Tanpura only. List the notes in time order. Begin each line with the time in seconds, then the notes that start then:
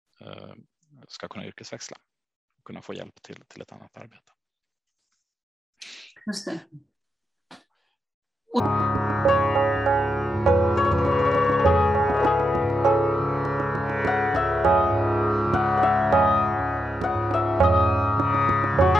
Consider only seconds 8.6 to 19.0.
Already playing: C#2 G#2
8.60 C#3
9.18 C#3
9.74 C#2
10.33 G#2
10.91 C#3
11.48 C#3
12.04 C#2
12.61 G#2
13.19 C#3
13.76 C#3
14.33 C#2
14.90 G#2
15.45 C#3
16.02 C#3
16.58 C#2
17.14 G#2
17.59 G#2
18.17 C#3
18.73 C#3